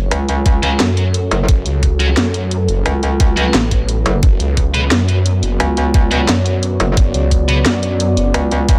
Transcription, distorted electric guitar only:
0.63 F#3 C#4 F#4
2.00 F#3 C#4 F#4
3.37 F#3 C#4 F#4
4.74 B3 F#4 B4
6.11 B3 F#4 B4
7.48 B3 F#4 B4

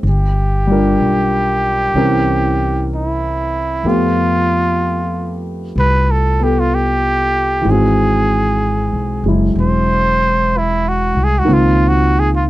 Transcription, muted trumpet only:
0.10 G4
2.95 E4
3.88 F4
5.79 B4
6.11 A4
6.44 G4
6.60 F4
6.74 G4
7.71 G#4
9.61 C5
10.58 E4
10.88 F#4
11.24 G#4
11.39 F#4
11.53 F4
11.88 F#4
12.19 G#4
12.36 F4

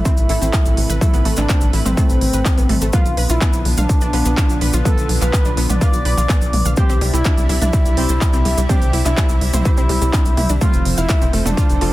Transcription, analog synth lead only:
Already playing: E4
1.01 E4
1.38 D4
1.86 C4
2.93 F4
3.30 E4
3.78 D4
4.85 A4
5.22 B4
5.70 D5
6.77 G4
7.14 E4
7.62 E4
8.69 G4
9.06 E4
9.54 E4
10.61 F4
10.98 E4
11.46 D4

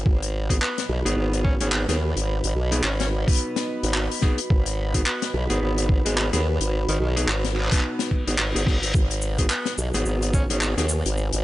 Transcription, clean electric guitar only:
0.49 B3 D#4 F#4 G#4
1.05 B3 D#4 F#4 G#4
1.61 B3 D#4 F#4 G#4
1.88 B3 D#4 F#4 G#4
2.71 B3 D#4 F#4 G#4
3.27 B3 D#4 F#4 B4
4.22 B3 D#4 F#4 G#4
4.94 B3 D#4 F#4 G#4
5.50 B3 D#4 F#4 G#4
6.05 B3 D#4 F#4 G#4
6.33 B3 D#4 F#4 G#4
7.16 B3 D#4 F#4 G#4
7.72 B3 D#4 F#4 B4
8.27 B3 D#4 F#4 G#4
8.55 B3 D#4 F#4 G#4
8.66 B3 D#4 F#4 G#4
9.38 B3 D#4 F#4 G#4
9.94 B3 D#4 F#4 G#4
10.50 B3 D#4 F#4 G#4
10.77 B3 D#4 F#4 G#4

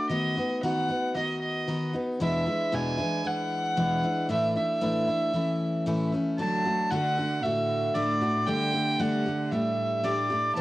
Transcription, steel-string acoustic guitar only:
Already playing: D4
0.09 D#3 B3 D#4 F#4
0.37 B3 D#4 F#4
0.63 D#3 B3 D#4 F#4
0.89 B3 D#4 F#4
1.15 D#3 B3 D#4 F#4
1.68 D#3 B3 D#4 F#4
1.93 B3 D#4 F#4
2.20 E2 B2 E3 G#3 D4 E4
2.46 E3 G#3 D4 E4
2.72 E2 B2 E3 G#3 D4 E4
2.97 E3 G#3 D4 E4
3.24 E3 G#3 D4 E4
3.76 E2 B2 E3 G#3 D4 E4
4.03 E3 G#3 D4 E4
4.29 A2 E3 A3 D4 E4
4.55 A3 D4 E4
4.81 A2 E3 A3 D4 E4
5.07 A3 D4 E4
5.34 E3 A3 C#4 E4
5.86 A2 E3 A3 C#4 E4
6.12 A3 C#4 E4
6.38 D3 A3 D4 F#4
6.65 A3 D4 F#4
6.91 D3 A3 D4 F#4
7.18 A3 D4 F#4
7.43 D3 A3 D4 F#4
7.95 D3 A3 D4 F#4
8.21 A3 D4 F#4
8.47 G3 A3 D4 G4
8.73 A3 D4 G4
8.99 G3 A3 D4 G4
9.26 A3 D4 G4
9.52 G3 A3 D4 G4
10.04 G3 A3 D4 G4
10.30 A3 D4 G4
10.56 A2 E3 B3 C#4 E4

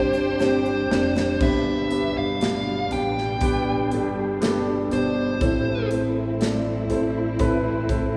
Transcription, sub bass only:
Already playing: G1
0.90 F1
1.41 G1
2.16 G1
2.91 A1
3.91 G1
4.91 G1
5.41 A1
6.90 A1
7.89 A1

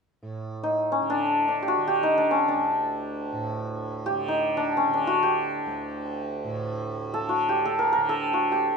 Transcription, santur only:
0.63 D#4
0.92 C#4
1.10 D4
1.48 D4
1.62 G4
1.68 F#4
1.87 G4
2.03 D#4
2.18 D4
2.31 C#4
2.48 D4
4.06 G4
4.28 D#4
4.57 D4
4.77 C#4
4.94 D4
5.07 F#4
5.23 G4
7.14 A4
7.29 F#4
7.49 G4
7.65 A4
7.79 A#4
7.93 A#4
8.09 A4
8.33 F#4
8.52 G4

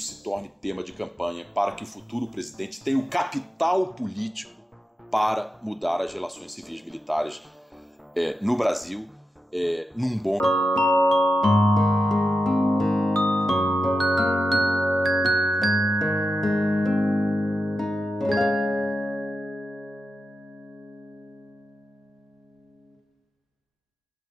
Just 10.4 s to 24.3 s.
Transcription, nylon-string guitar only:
Already playing: F#3 C#4 A#4
10.43 C#5
10.76 C#4
11.43 G#2
11.76 D#3
12.11 G#3
12.46 C4
12.80 D#3
13.49 F#2
13.84 C#3
14.18 A#3
14.52 C#4
15.25 F#4
15.62 G#2
16.01 D#3
16.43 G#3
16.85 C4
17.79 D#4
18.21 C#3
18.25 G#3 G#4
18.33 C#5
18.37 C#5 F5

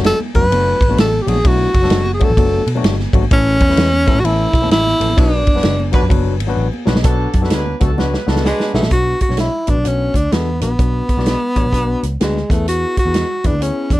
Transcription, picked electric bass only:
Already playing: F#1
0.35 F#1
0.43 F#2
0.51 F#1
0.81 G#1
0.97 A1
1.27 A#1
1.45 B1
1.74 F#1
1.91 F#1
2.30 A1
2.37 F#1
2.67 B2
2.84 G1
3.13 G#1
3.31 A1
3.61 E2
3.78 E2
4.14 A2
4.23 A1
4.53 B1
4.71 A1
5.00 A1
5.17 B1
5.47 F#1
5.64 F#1
6.03 F#2
6.10 F#1
6.41 G#1
6.57 A1
6.87 B1
6.96 B1
7.05 B1
7.34 F#2
7.52 D2
7.81 C#2
8.28 C#2
8.74 B1
8.83 A#1
8.91 B1
9.30 B1
9.68 A1
9.77 B1
9.86 B1
10.14 D2
10.32 E2
10.62 A#1
10.79 B1
11.17 B1
11.56 A1
11.65 B1
11.72 B1
12.03 C#2
12.21 D2
12.50 E2
13.06 E2
13.45 E2
13.53 D2
13.91 E2

